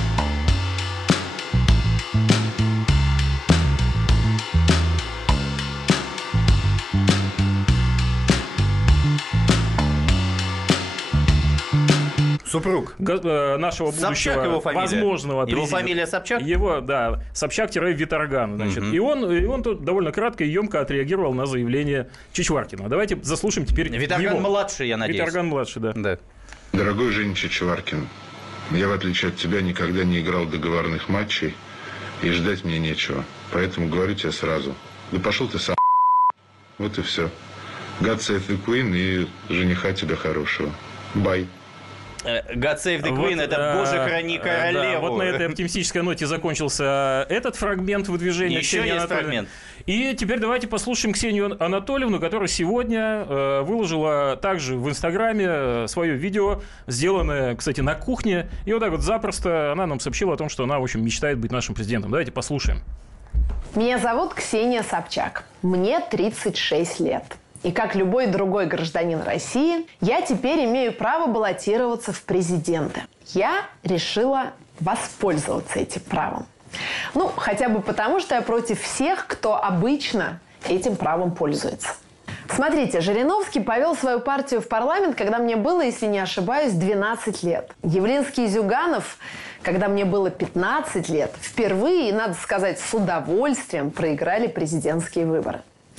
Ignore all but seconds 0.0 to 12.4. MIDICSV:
0, 0, Header, 1, 3, 480
1, 0, Start_track
1, 0, Key_signature, 2, "major"
1, 0, Tempo, 600000
1, 1350, Time_signature, 4, 2, 24, 8
1, 9903, End_track
2, 0, Start_track
2, 0, Title_t, "Fingered electric bass"
2, 0, Program_c, 0, 33
2, 0, Note_on_c, 0, 33, 92
2, 144, Note_off_c, 0, 33, 0
2, 144, Note_on_c, 0, 38, 92
2, 385, Note_off_c, 0, 38, 0
2, 385, Note_on_c, 0, 42, 100
2, 1022, Note_off_c, 0, 42, 0
2, 1229, Note_on_c, 0, 35, 88
2, 1318, Note_off_c, 0, 35, 0
2, 1348, Note_on_c, 0, 33, 92
2, 1442, Note_off_c, 0, 33, 0
2, 1473, Note_on_c, 0, 33, 90
2, 1561, Note_off_c, 0, 33, 0
2, 1714, Note_on_c, 0, 45, 95
2, 1982, Note_off_c, 0, 45, 0
2, 2071, Note_on_c, 0, 45, 89
2, 2251, Note_off_c, 0, 45, 0
2, 2308, Note_on_c, 0, 37, 96
2, 2671, Note_off_c, 0, 37, 0
2, 2790, Note_on_c, 0, 40, 82
2, 2902, Note_off_c, 0, 40, 0
2, 2917, Note_on_c, 0, 37, 83
2, 3021, Note_off_c, 0, 37, 0
2, 3033, Note_on_c, 0, 35, 85
2, 3143, Note_off_c, 0, 35, 0
2, 3155, Note_on_c, 0, 33, 80
2, 3260, Note_off_c, 0, 33, 0
2, 3269, Note_on_c, 0, 33, 95
2, 3363, Note_off_c, 0, 33, 0
2, 3391, Note_on_c, 0, 45, 76
2, 3480, Note_off_c, 0, 45, 0
2, 3632, Note_on_c, 0, 40, 96
2, 3988, Note_off_c, 0, 40, 0
2, 3988, Note_on_c, 0, 33, 95
2, 4228, Note_off_c, 0, 33, 0
2, 4228, Note_on_c, 0, 37, 93
2, 4864, Note_off_c, 0, 37, 0
2, 5070, Note_on_c, 0, 33, 84
2, 5160, Note_off_c, 0, 33, 0
2, 5187, Note_on_c, 0, 31, 98
2, 5281, Note_off_c, 0, 31, 0
2, 5308, Note_on_c, 0, 31, 90
2, 5398, Note_off_c, 0, 31, 0
2, 5549, Note_on_c, 0, 43, 88
2, 5819, Note_off_c, 0, 43, 0
2, 5908, Note_on_c, 0, 43, 88
2, 6089, Note_off_c, 0, 43, 0
2, 6147, Note_on_c, 0, 35, 106
2, 6690, Note_off_c, 0, 35, 0
2, 6864, Note_on_c, 0, 31, 104
2, 7108, Note_off_c, 0, 31, 0
2, 7108, Note_on_c, 0, 38, 96
2, 7202, Note_off_c, 0, 38, 0
2, 7230, Note_on_c, 0, 50, 84
2, 7319, Note_off_c, 0, 50, 0
2, 7466, Note_on_c, 0, 33, 97
2, 7823, Note_off_c, 0, 33, 0
2, 7823, Note_on_c, 0, 38, 101
2, 8068, Note_off_c, 0, 38, 0
2, 8068, Note_on_c, 0, 42, 102
2, 8703, Note_off_c, 0, 42, 0
2, 8907, Note_on_c, 0, 38, 87
2, 8996, Note_off_c, 0, 38, 0
2, 9026, Note_on_c, 0, 38, 99
2, 9120, Note_off_c, 0, 38, 0
2, 9145, Note_on_c, 0, 38, 94
2, 9235, Note_off_c, 0, 38, 0
2, 9384, Note_on_c, 0, 50, 96
2, 9655, Note_off_c, 0, 50, 0
2, 9743, Note_on_c, 0, 50, 90
2, 9903, Note_off_c, 0, 50, 0
2, 9903, End_track
3, 0, Start_track
3, 0, Title_t, "Drums"
3, 144, Note_on_c, 9, 51, 60
3, 224, Note_off_c, 9, 51, 0
3, 385, Note_on_c, 9, 36, 86
3, 387, Note_on_c, 9, 51, 86
3, 465, Note_off_c, 9, 36, 0
3, 467, Note_off_c, 9, 51, 0
3, 627, Note_on_c, 9, 51, 65
3, 707, Note_off_c, 9, 51, 0
3, 868, Note_on_c, 9, 51, 86
3, 878, Note_on_c, 9, 38, 116
3, 948, Note_off_c, 9, 51, 0
3, 958, Note_off_c, 9, 38, 0
3, 1109, Note_on_c, 9, 51, 58
3, 1189, Note_off_c, 9, 51, 0
3, 1346, Note_on_c, 9, 51, 79
3, 1348, Note_on_c, 9, 36, 108
3, 1426, Note_off_c, 9, 51, 0
3, 1428, Note_off_c, 9, 36, 0
3, 1590, Note_on_c, 9, 51, 58
3, 1670, Note_off_c, 9, 51, 0
3, 1830, Note_on_c, 9, 51, 74
3, 1840, Note_on_c, 9, 38, 105
3, 1910, Note_off_c, 9, 51, 0
3, 1920, Note_off_c, 9, 38, 0
3, 2067, Note_on_c, 9, 51, 53
3, 2147, Note_off_c, 9, 51, 0
3, 2306, Note_on_c, 9, 51, 81
3, 2309, Note_on_c, 9, 36, 85
3, 2386, Note_off_c, 9, 51, 0
3, 2389, Note_off_c, 9, 36, 0
3, 2551, Note_on_c, 9, 51, 66
3, 2631, Note_off_c, 9, 51, 0
3, 2790, Note_on_c, 9, 51, 86
3, 2800, Note_on_c, 9, 38, 114
3, 2870, Note_off_c, 9, 51, 0
3, 2880, Note_off_c, 9, 38, 0
3, 3029, Note_on_c, 9, 51, 58
3, 3109, Note_off_c, 9, 51, 0
3, 3270, Note_on_c, 9, 51, 78
3, 3271, Note_on_c, 9, 36, 108
3, 3350, Note_off_c, 9, 51, 0
3, 3351, Note_off_c, 9, 36, 0
3, 3508, Note_on_c, 9, 51, 65
3, 3588, Note_off_c, 9, 51, 0
3, 3744, Note_on_c, 9, 51, 84
3, 3754, Note_on_c, 9, 38, 102
3, 3824, Note_off_c, 9, 51, 0
3, 3834, Note_off_c, 9, 38, 0
3, 3988, Note_on_c, 9, 51, 61
3, 4068, Note_off_c, 9, 51, 0
3, 4230, Note_on_c, 9, 36, 88
3, 4231, Note_on_c, 9, 51, 84
3, 4310, Note_off_c, 9, 36, 0
3, 4311, Note_off_c, 9, 51, 0
3, 4468, Note_on_c, 9, 51, 65
3, 4548, Note_off_c, 9, 51, 0
3, 4707, Note_on_c, 9, 51, 90
3, 4717, Note_on_c, 9, 38, 118
3, 4787, Note_off_c, 9, 51, 0
3, 4797, Note_off_c, 9, 38, 0
3, 4943, Note_on_c, 9, 51, 61
3, 5023, Note_off_c, 9, 51, 0
3, 5185, Note_on_c, 9, 51, 84
3, 5187, Note_on_c, 9, 36, 106
3, 5265, Note_off_c, 9, 51, 0
3, 5267, Note_off_c, 9, 36, 0
3, 5427, Note_on_c, 9, 51, 57
3, 5507, Note_off_c, 9, 51, 0
3, 5661, Note_on_c, 9, 51, 78
3, 5671, Note_on_c, 9, 38, 107
3, 5741, Note_off_c, 9, 51, 0
3, 5751, Note_off_c, 9, 38, 0
3, 5908, Note_on_c, 9, 51, 56
3, 5988, Note_off_c, 9, 51, 0
3, 6147, Note_on_c, 9, 36, 85
3, 6147, Note_on_c, 9, 51, 78
3, 6227, Note_off_c, 9, 36, 0
3, 6227, Note_off_c, 9, 51, 0
3, 6388, Note_on_c, 9, 51, 64
3, 6468, Note_off_c, 9, 51, 0
3, 6626, Note_on_c, 9, 51, 79
3, 6636, Note_on_c, 9, 38, 112
3, 6706, Note_off_c, 9, 51, 0
3, 6716, Note_off_c, 9, 38, 0
3, 6865, Note_on_c, 9, 51, 62
3, 6945, Note_off_c, 9, 51, 0
3, 7106, Note_on_c, 9, 51, 81
3, 7107, Note_on_c, 9, 36, 109
3, 7186, Note_off_c, 9, 51, 0
3, 7187, Note_off_c, 9, 36, 0
3, 7347, Note_on_c, 9, 51, 63
3, 7427, Note_off_c, 9, 51, 0
3, 7584, Note_on_c, 9, 51, 81
3, 7594, Note_on_c, 9, 38, 106
3, 7664, Note_off_c, 9, 51, 0
3, 7674, Note_off_c, 9, 38, 0
3, 7830, Note_on_c, 9, 51, 60
3, 7910, Note_off_c, 9, 51, 0
3, 8068, Note_on_c, 9, 36, 88
3, 8069, Note_on_c, 9, 51, 92
3, 8148, Note_off_c, 9, 36, 0
3, 8149, Note_off_c, 9, 51, 0
3, 8310, Note_on_c, 9, 51, 74
3, 8390, Note_off_c, 9, 51, 0
3, 8549, Note_on_c, 9, 51, 95
3, 8559, Note_on_c, 9, 38, 119
3, 8629, Note_off_c, 9, 51, 0
3, 8639, Note_off_c, 9, 38, 0
3, 8787, Note_on_c, 9, 51, 66
3, 8867, Note_off_c, 9, 51, 0
3, 9026, Note_on_c, 9, 36, 104
3, 9027, Note_on_c, 9, 51, 86
3, 9106, Note_off_c, 9, 36, 0
3, 9107, Note_off_c, 9, 51, 0
3, 9265, Note_on_c, 9, 51, 66
3, 9345, Note_off_c, 9, 51, 0
3, 9506, Note_on_c, 9, 51, 82
3, 9516, Note_on_c, 9, 38, 102
3, 9586, Note_off_c, 9, 51, 0
3, 9596, Note_off_c, 9, 38, 0
3, 9744, Note_on_c, 9, 51, 59
3, 9824, Note_off_c, 9, 51, 0
3, 9903, End_track
0, 0, End_of_file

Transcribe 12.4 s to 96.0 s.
Супруг. Нашего будущего Собчак его фамилия. возможного Его фамилия Собчак? Его, да. Собчак-Виторган. Значит. Угу. И, он, и он тут довольно кратко и емко отреагировал на заявление Чичваркина. Давайте заслушаем теперь Виторган-младший, я надеюсь. Виторган-младший, да. Да. Дорогой Женя Чичваркин, я, в отличие от тебя, никогда не играл договорных матчей, и ждать мне нечего. Поэтому говорю тебе сразу. Да пошел ты сам. Вот и все. God save the и жениха тебя хорошего. Бай. God Save the Queen, вот, это «Боже, храни королеву». Да, вот на этой оптимистической ноте закончился этот фрагмент выдвижения Еще Ксении есть фрагмент. И теперь давайте послушаем Ксению Анатольевну, которая сегодня э, выложила также в Инстаграме э, свое видео, сделанное, кстати, на кухне. И вот так вот запросто она нам сообщила о том, что она, в общем, мечтает быть нашим президентом. Давайте послушаем. Меня зовут Ксения Собчак. Мне 36 лет. И как любой другой гражданин России, я теперь имею право баллотироваться в президенты. Я решила воспользоваться этим правом. Ну, хотя бы потому, что я против всех, кто обычно этим правом пользуется. Смотрите, Жириновский повел свою партию в парламент, когда мне было, если не ошибаюсь, 12 лет. Явлинский и Зюганов, когда мне было 15 лет, впервые, надо сказать, с удовольствием проиграли президентские выборы.